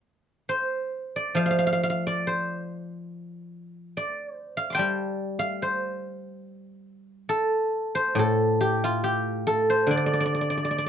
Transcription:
0.49 C5
1.16 D5
1.35 F3 F5
1.46 F5
1.51 F5
1.59 F5
1.67 F5
1.73 F5
1.83 F5
1.90 F5
2.07 D5
2.27 C5
3.97 D5
4.35 C5
4.57 F5
4.70 C6 D6
4.75 G5 A5
4.79 G3
5.39 F5
5.62 C5
7.29 A4
7.95 C5
8.15 A2
8.19 A4
8.61 G4
8.84 F4
9.04 G4
9.47 A4
9.70 C5
9.87 D3
9.91 D5
9.97 D5
10.06 D5
10.13 D5
10.20 D5
10.26 D5
10.35 D5
10.41 D5
10.50 D5
10.57 D5
10.65 D5
10.71 D5
10.78 D5

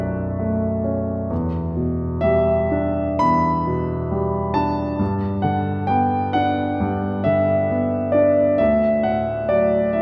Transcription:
Already playing: B1 F#2 A3 C#4 C#5 D5 E5 A5 C#6 F#6 B6
0.39 A3
0.84 C#4
1.30 E2
1.77 B2
2.21 G3 E5
2.71 D4
3.19 E2 B5
3.67 B2
4.11 G3
4.54 D4 A5
4.99 G2
5.42 D3 F#5
5.87 B3 G5
6.33 D4 F#5
6.80 G2
7.24 D3 E5
7.70 B3
8.12 D4 D5
8.58 D2 E5
9.03 A2 F#5
9.49 F#3 D5
9.93 E4 E5

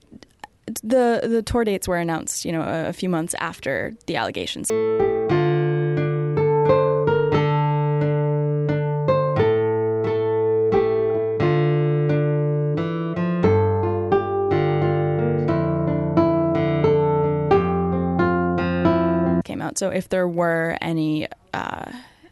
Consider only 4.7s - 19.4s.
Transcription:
Already playing: A2 A3 E4 A4
5.00 G4
5.29 D3 F4
5.97 D4
6.37 A4
6.65 D4 C5
7.07 A#4
7.32 D3 A4
8.01 D4
8.69 D4
9.08 C5
9.36 A2 A4
10.04 A3 A4
10.72 A3 G4
11.14 E4
11.40 D3 F4
12.09 D4
12.77 E3
13.16 F3
13.43 G2 A4
13.83 F4
14.12 G4
14.51 D3 F4
14.82 F4
15.19 A#3
15.48 F2 E4
15.87 D4
16.17 E4
16.55 D3
16.84 A4
17.24 D4
17.51 F2 G4
17.92 C4
18.19 F4
18.58 F3 C4
18.85 E4
19.26 C4

